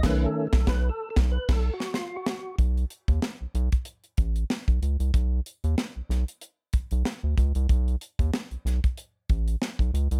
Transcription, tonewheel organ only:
0.04 D#3 A3 C#4 B4
0.26 A4
0.47 A4
0.68 B4
0.89 A4
1.10 A4
1.32 B4
1.52 A4
1.74 F#4
1.95 F4
2.16 F#4

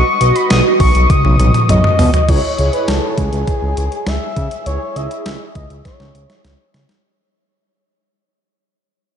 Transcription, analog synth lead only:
Already playing: C#6
0.35 B5
0.50 D#6
0.80 C#6
1.10 D#6
1.70 D#5
2.29 C#5
2.73 B4
2.88 A4
3.18 G#4
4.07 E5
4.67 C#5
4.96 E5
5.26 E5
5.55 D#5
5.85 C#5

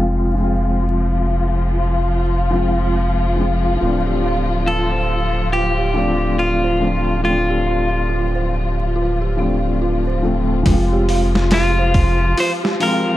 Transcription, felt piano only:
Already playing: F3 G#3 C4
0.00 F4
0.34 F3 G#3
0.41 C4 F4
2.51 F3 G#3 C4
2.55 F4
3.36 F3 G#3 C4
3.41 F4
3.76 F3 A3
3.83 C4 D4
5.94 F3 A3 C4
5.98 D4
6.80 F3 A3 C4
6.84 D4
7.20 F3 A3
7.26 C4 D4
9.37 F3 A3 C4
9.41 D4
10.22 F3 A3 C4
10.63 F3 G#3
10.70 C4 F4
12.80 F3 G#3 C4
12.84 F4

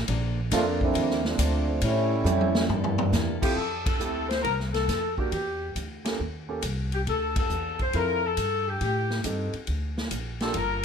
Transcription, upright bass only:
0.08 A#1
0.52 F2
0.95 D#2
1.39 D2
1.82 A2
2.24 F2
2.69 G2
3.12 E2
3.56 F2
3.99 D2
4.44 C2
4.88 F2
5.32 E2
5.76 D2
6.20 D#2
6.63 C2
7.07 D2
7.50 E2
7.94 F2
8.37 G2
8.81 A2
9.24 G2
9.53 muted upright bass stroke
9.68 D2
10.11 A#1
10.55 G1

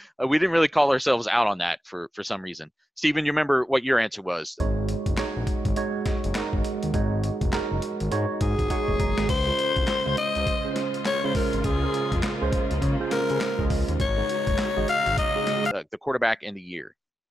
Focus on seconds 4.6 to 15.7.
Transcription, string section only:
9.29 F4
11.64 A#3
14.00 C#3 G#3 D#4 F#4

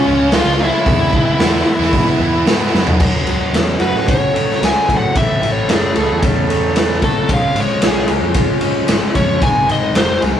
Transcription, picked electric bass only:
0.07 C#2
0.45 C#2
0.86 E2
1.38 E2
1.79 E2
2.19 E2
2.46 G#2
2.74 F#2
3.00 F#2
3.24 C#2
3.52 E2
3.80 F#2
3.94 A2
4.62 C#2
4.89 A2
5.16 A1
5.43 A1
5.70 F#1
5.97 C#2
6.10 E2
7.29 C#2
7.55 G#1
7.82 B1
8.09 C#2
8.22 F2
8.89 G#1
9.16 F2
9.41 G#1
9.68 G#1
9.94 F1
10.22 C2
10.36 D#2

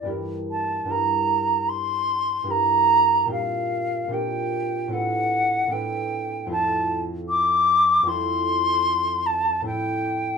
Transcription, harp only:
Already playing: F#4 A4
0.03 G2 D4 E4
0.07 G4 A#4
0.85 G2 D4 E4
0.89 G4 A#4
2.44 G2 D4 E4
2.48 G4 A#4
3.25 A#2 C4 D4
3.30 G4 A#4
4.08 A#2 C4 D4
4.12 G4 A#4
4.88 A2 C4 D4
4.92 A4 B4
5.67 A2 C4 D4
5.71 A4 B4
6.46 F2 C4 E4
6.51 A4 C5
8.03 F2 C4 E4
8.07 A4 C5
9.62 A2 C4 E4 A4
9.68 C5

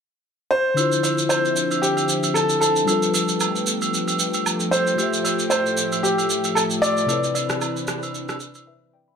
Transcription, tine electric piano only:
0.74 D3 D4 E4
0.80 F4 C5
2.85 G3 D4 F4
2.90 A4 B4
4.95 A3 F4 G4
5.01 C5 E5
7.06 C3 C4 E4
7.11 B4 C#5
7.20 D5
8.67 B4 E5
8.93 D5 G5
9.08 E5 B5

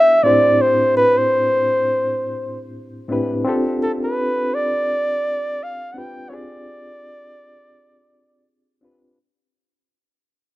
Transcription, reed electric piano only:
0.23 A2 C4 D4 E4 G4 C5
3.08 A2 C4 D4 E4 G4
3.12 B4
3.45 C4 D4 F4 G4
3.49 A4
5.94 C4 D4 F4 G4 B4
6.30 C4 D4 F4 G4 G#4
8.81 C4 D4 F4 G4 B4

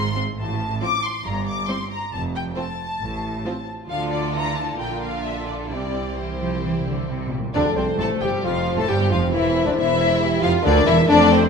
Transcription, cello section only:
Already playing: G#2
0.37 A2
1.24 G2
2.12 F2
3.01 A2
3.89 D3
4.79 A#2
5.70 C3
6.16 E3
6.40 F3
6.62 E3
6.86 D3
7.09 C3
7.32 A#2
7.55 D2
7.76 C2
7.98 A2
8.21 G2
8.44 F2
8.77 A2
8.89 G2
9.11 F2
9.33 E2
9.66 D2
9.78 E2
10.43 F2
10.65 D2
10.87 E2
11.09 F2

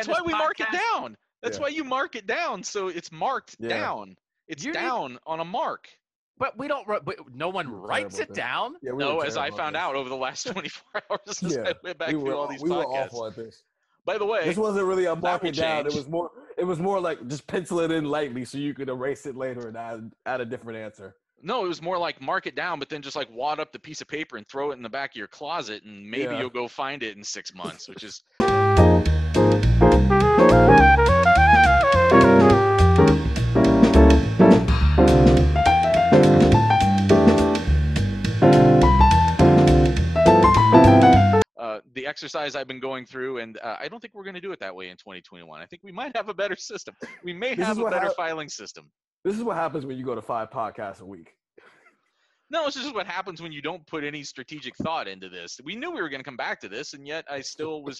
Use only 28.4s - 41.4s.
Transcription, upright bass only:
28.48 G#2
28.76 F2
29.06 D#2
29.34 G#1
29.63 A#1
29.92 C2
30.21 D#2
30.50 A#1
30.79 C#2
31.08 F2
31.36 D#2
31.65 C#2
31.82 muted upright bass stroke
31.93 F2
32.22 G2
32.50 G#2
32.79 F2
33.08 D#2
33.37 A#1
33.65 A1
33.94 C#2
34.23 A1
34.52 A#1
34.81 D2
35.09 C2
35.37 D2
35.66 E2
35.95 F2
36.23 G2
36.33 F2
36.43 D2
36.52 A2
36.82 G2
37.10 F2
37.39 E2
37.67 D2
37.96 G1
38.24 A1
38.53 B1
38.82 C2
39.10 E2
39.39 F2
39.68 C2
39.97 E2
40.26 G2
40.56 A2
40.84 G#2
41.13 G2

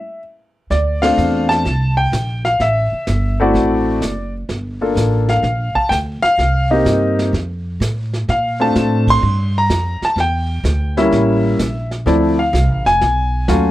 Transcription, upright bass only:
0.70 D2
1.18 E2
1.65 C2
2.12 A#1
2.60 A1
2.92 muted upright bass stroke
3.07 G1
3.54 A1
4.01 F#1
4.49 G1
4.95 A1
5.43 A#1
5.75 muted upright bass stroke
5.90 D2
6.22 muted upright bass stroke
6.38 C2
6.85 G2
7.33 F2
7.80 A2
8.28 A#2
8.75 A2
9.23 G2
9.69 F2
10.02 muted upright bass stroke
10.16 E2
10.64 D2
11.11 A1
11.59 A#1
12.06 D2
12.53 C2
12.69 A1
12.85 F1
13.02 B1
13.49 D#2

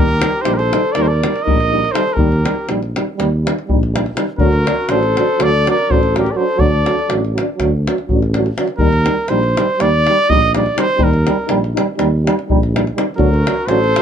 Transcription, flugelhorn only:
Already playing: G4
0.44 G4
0.54 G4
0.59 A4
0.95 A#4
1.06 A4
1.11 A#4
1.43 A#4
1.95 A4
2.16 G4
4.41 F#4
4.92 A4
5.44 A4
5.70 A#4
5.94 A4
6.19 G4
6.33 A#4
6.41 A4
6.62 A4
13.16 F#4
13.71 A4

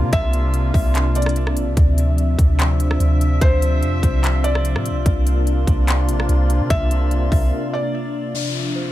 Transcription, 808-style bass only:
0.02 C3
0.13 C2
0.74 C2
1.56 A#1
1.67 C2
1.77 D2
2.39 D2
3.00 D2
3.42 D2
3.82 F2
4.03 C2
4.75 A2
4.91 C2
5.06 C2
5.67 C2
6.08 A#1
6.29 C2
6.60 C3
6.70 C2
7.32 C2

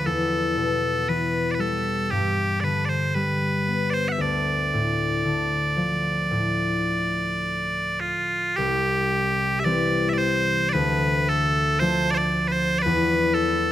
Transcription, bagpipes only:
0.06 A4
1.09 B4
1.51 B4 D5
1.60 A4
2.11 G4
2.60 B4 D5
2.85 C5 D5
3.15 B4
3.90 C5 D5
4.08 E5 F#5
4.21 D5
8.00 F4
8.56 G4
9.60 E5
9.64 D5
10.09 E5
10.13 D5
10.18 C5
10.69 B4 D5
11.29 A4
11.79 C5
12.11 C5 D5
12.16 D5
12.48 B4
12.52 C5
12.79 B4 D5
13.34 A4

